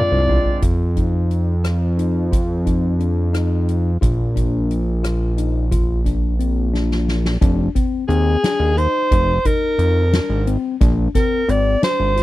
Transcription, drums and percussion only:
0.28 floor tom medium
0.45 floor tom medium
0.62 kick medium
0.62 closed hi-hat medium
0.97 kick medium
0.97 closed hi-hat soft
1.31 closed hi-hat soft
1.64 cross-stick medium
1.64 closed hi-hat medium
1.99 closed hi-hat soft
2.33 kick medium
2.33 closed hi-hat medium
2.66 kick medium
2.66 closed hi-hat soft
3.00 closed hi-hat soft
3.34 cross-stick medium
3.34 closed hi-hat medium
3.69 closed hi-hat soft
4.02 kick medium
4.02 closed hi-hat medium
4.36 kick medium
4.36 closed hi-hat soft
4.71 closed hi-hat soft
5.04 cross-stick medium
5.04 closed hi-hat medium
5.38 closed hi-hat soft
5.72 kick medium
5.72 closed hi-hat medium
6.06 kick medium
6.06 closed hi-hat soft
6.40 closed hi-hat soft
6.74 snare soft
6.91 snare soft
7.08 snare medium
7.25 snare medium
7.42 kick loud
7.42 closed hi-hat medium
7.76 kick medium
7.76 closed hi-hat medium
8.10 closed hi-hat soft
8.44 snare loud
8.44 closed hi-hat medium
8.78 closed hi-hat soft
9.11 kick loud
9.11 closed hi-hat medium
9.45 kick medium
9.45 closed hi-hat medium
9.79 closed hi-hat medium
10.13 snare loud
10.13 closed hi-hat medium
10.47 closed hi-hat medium
10.81 kick loud
10.81 closed hi-hat medium
11.15 kick medium
11.15 snare soft
11.15 closed hi-hat medium
11.49 closed hi-hat medium
11.83 snare medium
11.83 closed hi-hat medium
12.17 snare soft
12.17 closed hi-hat medium

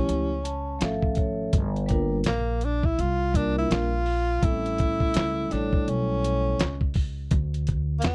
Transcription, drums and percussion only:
0.09 closed hi-hat medium
0.45 closed hi-hat medium
0.81 snare loud
0.81 closed hi-hat medium
1.02 kick medium
1.15 kick medium
1.15 closed hi-hat medium
1.53 kick loud
1.53 closed hi-hat medium
1.76 closed hi-hat medium
1.89 kick medium
1.89 closed hi-hat medium
2.24 snare loud
2.24 closed hi-hat medium
2.61 closed hi-hat medium
2.83 kick medium
2.99 closed hi-hat medium
3.34 kick medium
3.34 closed hi-hat medium
3.71 snare loud
3.71 closed hi-hat medium
4.06 open hi-hat soft
4.43 kick loud
4.43 closed hi-hat medium
4.66 closed hi-hat medium
4.78 kick medium
4.78 closed hi-hat medium
5.00 kick medium
5.14 snare loud
5.14 closed hi-hat loud
5.51 snare soft
5.51 closed hi-hat medium
5.73 kick medium
5.88 closed hi-hat medium
6.24 closed hi-hat medium
6.59 snare loud
6.59 closed hi-hat medium
6.81 kick medium
6.94 kick loud
6.94 open hi-hat medium
7.31 kick loud
7.31 closed hi-hat medium
7.54 closed hi-hat medium
7.67 kick medium
7.67 closed hi-hat medium
8.02 snare loud
8.02 closed hi-hat loud

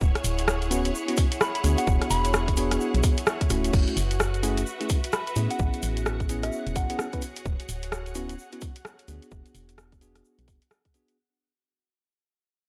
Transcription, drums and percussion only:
0.00 kick loud
0.00 shaker medium
0.15 cross-stick medium
0.15 closed hi-hat soft
0.15 shaker soft
0.24 open hi-hat loud
0.24 shaker medium
0.38 closed hi-hat medium
0.38 shaker soft
0.48 cross-stick loud
0.48 shaker medium
0.62 closed hi-hat soft
0.62 shaker soft
0.71 open hi-hat loud
0.71 shaker medium
0.85 closed hi-hat medium
0.85 shaker soft
0.95 shaker medium
1.08 closed hi-hat medium
1.08 shaker soft
1.17 kick loud
1.17 open hi-hat loud
1.17 shaker medium
1.32 closed hi-hat medium
1.32 shaker soft
1.41 cross-stick loud
1.41 shaker soft
1.55 closed hi-hat medium
1.55 shaker soft
1.64 cross-stick soft
1.64 open hi-hat medium
1.64 shaker medium
1.78 closed hi-hat medium
1.78 shaker soft
1.87 kick loud
1.87 shaker soft
2.02 cross-stick medium
2.02 closed hi-hat soft
2.02 shaker soft
2.10 open hi-hat loud
2.10 shaker medium
2.25 closed hi-hat medium
2.25 shaker soft
2.33 cross-stick loud
2.33 shaker medium
2.48 kick medium
2.48 closed hi-hat soft
2.48 shaker soft
2.57 open hi-hat loud
2.57 shaker medium
2.71 cross-stick medium
2.71 closed hi-hat medium
2.71 shaker soft
2.81 shaker medium
2.94 closed hi-hat medium
2.94 shaker soft
3.03 kick loud
3.03 open hi-hat loud
3.03 shaker medium
3.17 closed hi-hat medium
3.17 shaker soft
3.27 cross-stick loud
3.27 shaker medium
3.41 kick medium
3.41 closed hi-hat medium
3.41 shaker soft
3.50 cross-stick soft
3.50 open hi-hat medium
3.50 shaker medium
3.64 closed hi-hat medium
3.64 shaker soft
3.73 kick loud
3.73 crash medium
3.73 shaker soft
3.88 closed hi-hat soft
3.88 shaker soft
3.97 open hi-hat loud
3.97 shaker medium
4.11 closed hi-hat medium
4.11 shaker soft
4.20 cross-stick loud
4.20 shaker medium
4.34 closed hi-hat soft
4.34 shaker soft
4.43 open hi-hat medium
4.43 shaker medium
4.57 closed hi-hat medium
4.57 shaker soft
4.66 shaker soft
4.81 closed hi-hat medium
4.81 shaker soft
4.89 kick loud
4.89 open hi-hat loud
4.89 shaker medium
5.04 closed hi-hat medium
5.04 shaker soft
5.13 cross-stick loud
5.13 shaker medium
5.27 closed hi-hat medium
5.27 shaker soft
5.36 open hi-hat medium
5.36 shaker medium
5.51 closed hi-hat medium
5.51 shaker soft
5.59 kick loud
5.59 shaker soft
5.73 closed hi-hat soft
5.73 shaker soft
5.83 open hi-hat loud
5.83 shaker loud
5.97 closed hi-hat medium
5.97 shaker soft
6.06 cross-stick loud
6.06 shaker medium
6.20 kick medium
6.20 closed hi-hat soft
6.20 shaker soft
6.29 open hi-hat medium
6.29 shaker medium
6.43 cross-stick medium
6.43 closed hi-hat medium
6.43 shaker soft
6.52 shaker soft
6.67 closed hi-hat soft
6.67 shaker soft
6.76 kick loud
6.76 open hi-hat loud
6.76 shaker medium
6.90 closed hi-hat medium
6.90 shaker soft
6.99 cross-stick loud
6.99 shaker medium
7.13 kick medium
7.13 closed hi-hat soft
7.13 shaker soft
7.22 open hi-hat medium
7.22 shaker medium
7.36 closed hi-hat medium
7.36 shaker soft
7.46 kick loud
7.46 shaker medium
7.60 closed hi-hat soft
7.60 shaker soft
7.69 open hi-hat loud
7.69 shaker medium
7.83 closed hi-hat medium
7.83 shaker soft
7.92 cross-stick loud
7.92 shaker medium
8.06 closed hi-hat soft
8.06 shaker soft
8.15 open hi-hat medium
8.15 shaker medium
8.29 closed hi-hat medium
8.29 shaker soft
8.39 shaker soft
8.52 closed hi-hat soft
8.52 shaker soft
8.61 kick loud
8.61 open hi-hat loud
8.61 shaker loud
8.76 closed hi-hat medium
8.76 shaker soft
8.85 cross-stick loud
8.85 shaker soft
8.99 closed hi-hat soft
8.99 shaker soft
9.08 open hi-hat medium
9.08 shaker medium
9.22 closed hi-hat medium
9.22 shaker soft
9.31 kick loud
9.31 shaker medium
9.46 closed hi-hat soft
9.46 shaker soft
9.55 open hi-hat medium
9.55 shaker medium
9.69 closed hi-hat medium
9.69 shaker soft
9.78 cross-stick loud
9.78 shaker medium
9.92 kick medium
9.92 closed hi-hat soft
9.92 shaker soft
10.01 open hi-hat medium
10.01 shaker loud
10.15 cross-stick medium
10.15 closed hi-hat medium
10.15 shaker soft
10.25 shaker medium
10.39 closed hi-hat soft
10.39 shaker soft
10.48 kick loud
10.48 open hi-hat loud
10.48 shaker loud
10.62 closed hi-hat medium
10.62 shaker soft
10.71 cross-stick loud
10.71 shaker soft
10.85 kick medium
10.85 closed hi-hat soft
10.85 shaker soft
10.94 open hi-hat medium
10.94 shaker medium
11.08 closed hi-hat medium
11.08 shaker soft

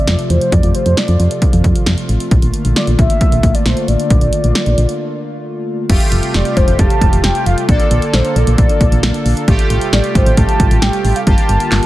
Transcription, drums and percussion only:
0.07 snare loud
0.07 closed hi-hat medium
0.19 closed hi-hat medium
0.30 closed hi-hat medium
0.41 closed hi-hat medium
0.52 kick loud
0.52 closed hi-hat medium
0.63 closed hi-hat medium
0.75 closed hi-hat medium
0.86 closed hi-hat medium
0.97 snare loud
0.97 closed hi-hat medium
1.08 closed hi-hat soft
1.20 closed hi-hat medium
1.31 closed hi-hat medium
1.42 kick medium
1.42 closed hi-hat medium
1.53 closed hi-hat soft
1.64 kick medium
1.64 closed hi-hat medium
1.76 closed hi-hat medium
1.86 snare loud
1.86 closed hi-hat medium
1.98 closed hi-hat soft
2.09 closed hi-hat medium
2.20 closed hi-hat medium
2.31 kick loud
2.31 closed hi-hat medium
2.42 closed hi-hat medium
2.54 closed hi-hat medium
2.65 closed hi-hat medium
2.76 snare loud
2.76 closed hi-hat medium
2.87 closed hi-hat soft
2.99 kick medium
2.99 closed hi-hat medium
3.10 closed hi-hat medium
3.21 kick medium
3.21 closed hi-hat medium
3.32 closed hi-hat soft
3.43 kick medium
3.43 closed hi-hat medium
3.55 closed hi-hat medium
3.66 snare loud
3.66 closed hi-hat medium
3.77 closed hi-hat soft
3.88 closed hi-hat medium
4.00 closed hi-hat medium
4.10 kick loud
4.10 closed hi-hat medium
4.21 closed hi-hat medium
4.33 closed hi-hat medium
4.44 closed hi-hat medium
4.55 snare loud
4.55 closed hi-hat medium
4.66 closed hi-hat soft
4.78 closed hi-hat medium
4.89 closed hi-hat medium
5.90 kick loud
5.90 closed hi-hat medium
5.90 crash medium
6.00 closed hi-hat medium
6.12 closed hi-hat medium
6.23 closed hi-hat medium
6.34 snare loud
6.34 closed hi-hat medium
6.45 closed hi-hat soft
6.57 kick medium
6.57 closed hi-hat medium
6.68 closed hi-hat medium
6.79 kick medium
6.79 closed hi-hat medium
6.90 closed hi-hat soft
7.01 kick medium
7.01 closed hi-hat medium
7.13 closed hi-hat medium
7.24 snare loud
7.24 closed hi-hat medium
7.35 closed hi-hat soft
7.46 closed hi-hat medium
7.58 closed hi-hat medium
7.69 kick loud
7.69 closed hi-hat medium
7.80 closed hi-hat medium
7.91 closed hi-hat medium
8.02 closed hi-hat medium
8.14 snare loud
8.14 closed hi-hat medium
8.25 closed hi-hat soft
8.36 closed hi-hat medium
8.47 closed hi-hat medium
8.58 kick medium
8.58 closed hi-hat medium
8.69 closed hi-hat soft
8.81 kick medium
8.81 closed hi-hat medium
8.92 closed hi-hat medium
9.03 snare loud
9.03 closed hi-hat medium
9.14 closed hi-hat medium
9.26 open hi-hat medium
9.37 closed hi-hat medium
9.48 kick loud
9.48 closed hi-hat medium
9.59 closed hi-hat medium
9.70 closed hi-hat medium
9.81 closed hi-hat medium
9.93 snare loud
9.93 closed hi-hat medium
10.04 closed hi-hat soft
10.15 kick medium
10.15 closed hi-hat medium
10.26 closed hi-hat medium
10.37 kick medium
10.37 closed hi-hat medium
10.49 closed hi-hat soft
10.60 kick medium
10.60 closed hi-hat medium
10.71 closed hi-hat medium
10.82 snare loud
10.82 closed hi-hat medium
10.93 closed hi-hat medium
11.05 open hi-hat medium
11.16 closed hi-hat medium
11.27 kick loud
11.27 closed hi-hat medium
11.38 closed hi-hat medium
11.49 closed hi-hat medium
11.60 closed hi-hat medium
11.72 snare loud
11.72 clap loud
11.72 closed hi-hat medium
11.83 closed hi-hat soft

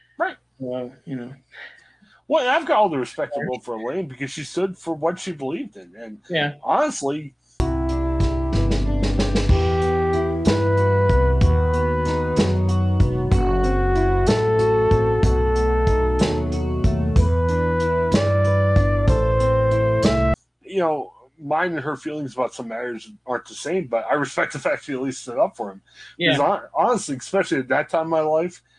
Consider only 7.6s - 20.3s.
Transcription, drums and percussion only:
7.89 closed hi-hat soft
8.20 kick medium
8.20 snare soft
8.20 closed hi-hat soft
8.54 snare soft
8.71 snare medium
9.02 snare medium
9.19 snare medium
9.35 snare medium
9.49 kick loud
9.49 crash medium
9.81 closed hi-hat soft
10.13 closed hi-hat medium
10.45 snare loud
10.45 closed hi-hat medium
10.77 closed hi-hat soft
11.09 kick medium
11.09 closed hi-hat soft
11.41 kick loud
11.41 closed hi-hat medium
11.73 closed hi-hat soft
12.05 snare soft
12.05 closed hi-hat medium
12.36 snare loud
12.36 closed hi-hat medium
12.69 closed hi-hat soft
13.00 kick medium
13.00 closed hi-hat soft
13.32 kick loud
13.32 closed hi-hat medium
13.64 closed hi-hat medium
13.95 closed hi-hat medium
14.26 snare loud
14.26 closed hi-hat medium
14.59 closed hi-hat medium
14.91 kick medium
14.91 closed hi-hat soft
15.23 kick loud
15.23 closed hi-hat medium
15.56 closed hi-hat medium
15.87 kick medium
15.87 closed hi-hat soft
16.19 snare loud
16.19 closed hi-hat medium
16.52 closed hi-hat soft
16.84 kick medium
16.84 closed hi-hat soft
17.16 kick loud
17.16 closed hi-hat medium
17.48 closed hi-hat soft
17.80 closed hi-hat medium
18.12 snare loud
18.12 closed hi-hat medium
18.44 closed hi-hat medium
18.76 kick medium
18.76 closed hi-hat soft
19.08 kick loud
19.08 closed hi-hat medium
19.40 closed hi-hat medium
19.71 closed hi-hat medium
20.03 snare loud
20.03 closed hi-hat medium

